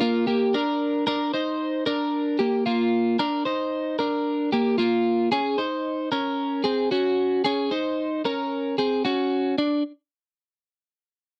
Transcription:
0.01 A#3 F4
0.27 A#3 G4
0.54 D4 A#4
1.07 D4 A#4
1.34 D#4 C5
1.86 D4 A#4
2.39 A#3 G4
2.66 A#3 F4
3.19 D4 A#4
3.45 D#4 C5
3.99 D4 A#4
4.53 A#3 G4
4.78 A#3 F4
5.32 C#4 G#4
5.58 D#4 C5
6.12 C#4 A#4
6.64 C4 G#4
6.91 C#4 F#4
7.44 C#4 G#4
7.71 D#4 C5
8.25 C#4 A#4
8.78 C4 G#4
9.05 C#4 F#4
9.58 D4

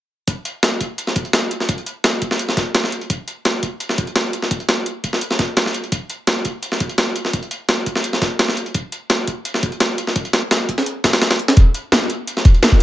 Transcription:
0.28 kick, closed hi-hat
0.45 closed hi-hat
0.63 snare, closed hi-hat
0.81 kick, closed hi-hat
0.98 closed hi-hat
1.07 snare
1.16 kick, closed hi-hat
1.25 closed hi-hat
1.33 snare, closed hi-hat
1.51 closed hi-hat
1.60 snare
1.69 kick, closed hi-hat
1.78 closed hi-hat
1.86 closed hi-hat
2.04 snare, closed hi-hat
2.22 kick, closed hi-hat
2.31 snare
2.39 closed hi-hat
2.49 snare
2.57 kick, snare, closed hi-hat
2.75 snare, closed hi-hat
2.84 snare
2.92 closed hi-hat
3.01 closed hi-hat
3.10 kick, closed hi-hat
3.28 closed hi-hat
3.45 snare, closed hi-hat
3.63 kick, closed hi-hat
3.80 closed hi-hat
3.89 snare
3.98 kick, closed hi-hat
4.07 closed hi-hat
4.16 snare, closed hi-hat
4.33 closed hi-hat
4.42 snare
4.51 kick, closed hi-hat
4.60 closed hi-hat
4.69 snare, closed hi-hat
4.86 closed hi-hat
5.04 kick, closed hi-hat
5.13 snare
5.21 closed hi-hat
5.31 snare
5.39 kick, snare, closed hi-hat
5.57 snare, closed hi-hat
5.66 snare
5.74 closed hi-hat
5.84 closed hi-hat
5.92 kick, closed hi-hat
6.10 closed hi-hat
6.27 snare, closed hi-hat
6.45 kick, closed hi-hat
6.63 closed hi-hat
6.72 snare
6.80 kick, closed hi-hat
6.89 closed hi-hat
6.98 snare, closed hi-hat
7.16 closed hi-hat
7.25 snare
7.33 kick, closed hi-hat
7.43 closed hi-hat
7.51 closed hi-hat
7.69 snare, closed hi-hat
7.86 kick, closed hi-hat
7.96 snare
8.04 closed hi-hat
8.13 snare
8.22 kick, snare, closed hi-hat
8.39 snare, closed hi-hat
8.48 snare
8.57 closed hi-hat
8.66 closed hi-hat
8.74 kick, closed hi-hat
8.92 closed hi-hat
9.10 snare, closed hi-hat
9.27 kick, closed hi-hat
9.45 closed hi-hat
9.54 snare
9.63 kick, closed hi-hat
9.72 closed hi-hat
9.80 snare, closed hi-hat
9.98 closed hi-hat
10.07 snare
10.16 kick, closed hi-hat
10.25 closed hi-hat
10.33 snare, closed hi-hat
10.51 snare, closed hi-hat
10.69 kick, closed hi-hat
10.78 snare
10.86 closed hi-hat
11.04 kick, snare, closed hi-hat
11.13 snare, closed hi-hat
11.22 snare, closed hi-hat
11.31 snare, closed hi-hat
11.39 closed hi-hat
11.48 snare, closed hi-hat
11.57 kick, closed hi-hat
11.74 closed hi-hat
11.92 snare, closed hi-hat
12.10 closed hi-hat
12.27 closed hi-hat
12.37 snare
12.45 kick, closed hi-hat
12.54 closed hi-hat
12.63 snare, closed hi-hat
12.72 kick

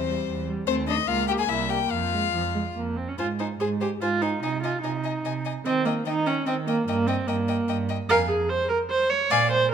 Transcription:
Already playing: E2 C4 C5
0.08 G3
0.27 E2
0.48 G3
0.67 D#2 A3 C4 C5
0.88 A3 D#4 D#5
1.07 C#2 A#3 F4 F5
1.28 A#3 G4 G5
1.39 G#4 G#5
1.49 C2 A#3 E4 E5
1.69 A#3 G4 G5
1.91 F2 F4 F5
2.12 G#3
2.33 F2 F3
2.55 G#3
2.76 F2 A#3
2.97 C4
3.08 C#4
3.18 G#2 F4 C5 G#5
3.39 D#4 C5 G#5
3.59 G#2 G#4 C5 G#5
3.81 G4 C5 G#5
4.01 G#2 F4 C5 G#5
4.21 D#4 C5 G#5
4.42 C3 D#4 D#5 G#5
4.63 F4 D#5 G#5
4.83 C3 D#4 D#5 G#5
5.04 D#5 G#5
5.25 C3 D#5 G#5
5.45 D#5 G#5
5.65 D#3 C4 D#5 G5
5.85 A#3 D#5 G5
6.06 D#3 D#4 D#5 G5
6.26 C#4 D#5 G5
6.47 D#3 C4 D#5 G5
6.67 A#3 D#5 G5
6.87 G2 A#3 D#5 G5
7.07 C4 D#5 G5
7.28 G2 A#3 D#5 G5
7.48 D#5 G5
7.69 G2 D#5 G5
7.89 D#5 G5
8.09 F2 A#4 F5 G#5
8.29 G#4
8.49 C5
8.69 A#4
8.90 C5
9.10 C#5
9.30 A#2 D5 F5 G#5
9.51 C5

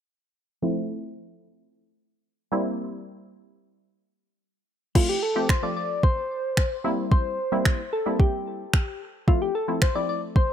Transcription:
0.62 F3 A3 C4 E4
2.52 G3 A#3 C4 E4
4.95 F3 A3 C4 E4 F4, kick, crash
5.09 G4
5.23 A4
5.36 F3 A3 C4 G4
5.49 C5, finger snap, kick
5.63 F3 A3 C4 F4 D5
5.77 D5
6.03 C5, kick
6.57 finger snap, kick
6.84 G3 A#3 C4 E4
7.11 C5, kick
7.52 G3 A#3 C4 E4
7.65 finger snap, kick
7.93 A4
8.06 G3 A#3 C4 E4
8.20 G4, kick
8.73 finger snap, kick
9.27 F3 A3 C4 E4 F4, kick
9.42 G4
9.55 A4
9.68 F3 A3 C4 E4
9.82 C5, finger snap, kick
9.95 F3 A3 C4 E4 D5
10.09 D5
10.36 C5, kick

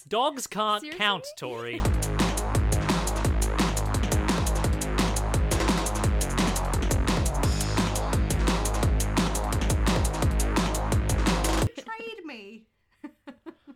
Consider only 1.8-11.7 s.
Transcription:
1.85 G#1, kick, closed hi-hat
1.94 closed hi-hat
2.03 closed hi-hat, cabasa
2.20 snare, closed hi-hat
2.29 snare
2.37 closed hi-hat, cabasa
2.55 kick, closed hi-hat
2.72 G#1, kick, closed hi-hat, cabasa
2.81 snare
2.90 snare, closed hi-hat
3.07 closed hi-hat, cabasa
3.16 snare, cabasa
3.25 G#1, kick, closed hi-hat
3.42 closed hi-hat, cabasa
3.59 snare, closed hi-hat
3.68 snare
3.77 closed hi-hat, cabasa
3.86 closed hi-hat
3.94 kick, closed hi-hat
4.03 snare
4.12 G#1, kick, closed hi-hat, cabasa
4.29 snare, closed hi-hat
4.38 kick
4.47 closed hi-hat, cabasa
4.55 snare, cabasa
4.64 G#1, kick, closed hi-hat
4.73 closed hi-hat
4.82 closed hi-hat, cabasa
4.99 snare, closed hi-hat
5.08 snare
5.16 closed hi-hat, cabasa
5.34 kick, closed hi-hat
5.51 G#1, kick, snare, closed hi-hat, cabasa
5.60 snare, closed hi-hat
5.69 snare, closed hi-hat
5.78 snare, closed hi-hat
5.86 closed hi-hat, cabasa
5.95 snare, cabasa
6.04 G#1, kick, closed hi-hat
6.21 F#1, closed hi-hat, cabasa
6.30 cabasa
6.39 snare, closed hi-hat
6.47 snare, cabasa
6.56 closed hi-hat, cabasa
6.65 closed hi-hat
6.73 kick, closed hi-hat
6.82 snare
6.91 kick, closed hi-hat, cabasa
7.08 snare, closed hi-hat
7.17 kick
7.26 closed hi-hat, cabasa
7.35 cabasa
7.43 G#1, kick, closed hi-hat, crash
7.52 closed hi-hat
7.61 closed hi-hat, cabasa
7.78 snare, closed hi-hat
7.87 snare
7.96 closed hi-hat, cabasa
8.13 kick, closed hi-hat
8.30 G#1, kick, closed hi-hat, cabasa
8.39 snare
8.48 snare, closed hi-hat
8.65 closed hi-hat, cabasa
8.74 snare, cabasa
8.83 G#1, kick, closed hi-hat
9.00 closed hi-hat, cabasa
9.18 snare, closed hi-hat
9.26 snare
9.35 closed hi-hat, cabasa
9.44 closed hi-hat
9.52 kick, closed hi-hat
9.61 snare
9.70 G#1, kick, closed hi-hat, cabasa
9.87 snare, closed hi-hat
9.96 kick
10.05 closed hi-hat, cabasa
10.14 snare, cabasa
10.22 G#1, kick, closed hi-hat
10.31 closed hi-hat
10.40 closed hi-hat, cabasa
10.57 snare, closed hi-hat
10.66 snare
10.75 closed hi-hat, cabasa
10.92 kick, closed hi-hat
11.09 G#1, kick, closed hi-hat, cabasa
11.18 snare
11.27 snare, closed hi-hat
11.44 snare, closed hi-hat, cabasa
11.49 snare, closed hi-hat
11.53 snare, closed hi-hat, cabasa
11.57 snare, closed hi-hat
11.62 kick, closed hi-hat

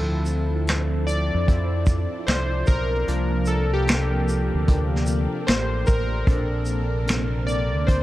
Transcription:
Already playing: D2 F3 C4 D4 E4 A4
0.26 shaker
0.67 finger snap, snare, closed hi-hat
1.07 D5, shaker
1.35 F2
1.48 F3 C4 E4, kick, closed hi-hat
1.86 kick, shaker
2.27 C2 C5, finger snap, snare, closed hi-hat
2.67 B1 A#4, kick, shaker
3.07 C2 C3 F3 A#3 D4, closed hi-hat
3.46 A4, shaker
3.73 G4
3.87 finger snap, snare, closed hi-hat
4.29 shaker
4.54 D2
4.67 F3 A#3 D4, kick, closed hi-hat
4.96 snare
5.06 shaker
5.47 A1 C5, finger snap, snare, closed hi-hat
5.87 A1 A#4, kick, closed hi-hat, shaker
6.27 A#1 C3 C4 D4 A4, kick, closed hi-hat
6.66 shaker
7.07 finger snap, snare, closed hi-hat
7.47 D5, shaker
7.75 D2
7.87 C5, kick, closed hi-hat

